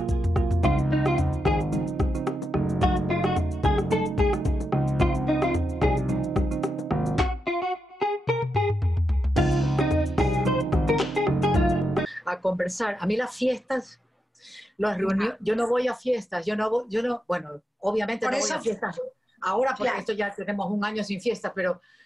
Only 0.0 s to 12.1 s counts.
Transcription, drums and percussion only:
0.09 kick, shaker
0.24 mid tom, shaker
0.36 kick, cross-stick, shaker
0.51 mid tom, shaker
0.63 kick, low conga, shaker
0.78 shaker
0.91 low bongo
1.05 cross-stick, shaker
1.18 mid tom, high bongo, shaker
1.33 shaker
1.45 kick, cross-stick, high bongo, low bongo, shaker
1.60 shaker
1.72 low conga, shaker
1.87 shaker
2.00 kick, cross-stick, low bongo, low conga, shaker
2.15 shaker
2.27 cross-stick, high bongo, shaker
2.42 low bongo, shaker
2.54 cross-stick
2.69 shaker
2.81 kick, low conga, shaker
2.96 shaker
3.09 low bongo
3.24 cross-stick, shaker
3.36 mid tom, high bongo, shaker
3.51 shaker
3.63 kick, high bongo, low bongo, shaker
3.78 cross-stick, shaker
3.91 low conga, shaker
4.06 shaker
4.18 kick, low bongo, low conga, shaker
4.33 cross-stick, shaker
4.45 kick, high bongo, shaker
4.60 low bongo, shaker
4.72 cross-stick
4.88 shaker
5.00 kick, low conga, shaker
5.15 shaker
5.27 low bongo
5.42 cross-stick, shaker
5.54 mid tom, high bongo, shaker
5.69 shaker
5.82 kick, cross-stick, high bongo, low bongo, shaker
5.97 shaker
6.09 low conga, shaker
6.24 shaker
6.36 kick, cross-stick, low bongo, low conga, shaker
6.51 shaker
6.63 cross-stick, high bongo, shaker
6.79 low bongo, shaker
6.91 cross-stick
7.06 shaker
7.18 kick, snare
8.27 high tom
8.42 high tom
8.54 mid tom
8.69 mid tom
8.82 mid tom
8.97 mid tom
9.09 floor tom
9.24 floor tom
9.36 kick, crash, low conga, shaker
9.51 shaker
9.63 low bongo
9.78 cross-stick, shaker
9.91 mid tom, high bongo, shaker
10.06 shaker
10.18 kick, cross-stick, open hi-hat, high bongo, low bongo, shaker
10.33 shaker
10.45 low conga, shaker
10.60 shaker
10.72 kick, cross-stick, low bongo, low conga, shaker
10.88 shaker
11.00 cross-stick, clap, high bongo, shaker
11.15 shaker
11.27 cross-stick
11.42 high bongo, shaker
11.54 kick, low conga, shaker
11.69 shaker
11.82 low bongo
11.96 cross-stick, shaker

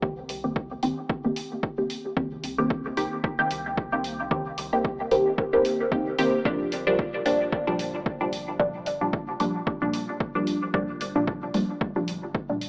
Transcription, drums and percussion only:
0.02 kick
0.29 open hi-hat
0.56 kick
0.83 open hi-hat
1.10 kick
1.36 open hi-hat
1.63 kick
1.90 open hi-hat
2.17 kick
2.44 open hi-hat
2.70 kick
2.97 open hi-hat
3.24 kick
3.51 open hi-hat
3.77 kick
4.04 open hi-hat
4.31 kick
4.58 open hi-hat
4.85 kick
5.11 open hi-hat
5.38 kick
5.65 open hi-hat
5.92 kick
6.18 open hi-hat
6.45 kick
6.72 open hi-hat
6.99 kick
7.26 open hi-hat
7.52 kick
7.79 open hi-hat
8.06 kick
8.33 open hi-hat
8.60 kick
8.86 open hi-hat
9.13 kick
9.40 open hi-hat
9.67 kick
9.93 open hi-hat
10.20 kick
10.47 open hi-hat
10.74 kick
11.01 open hi-hat
11.27 kick
11.54 open hi-hat
11.81 kick
12.08 open hi-hat
12.35 kick
12.61 open hi-hat

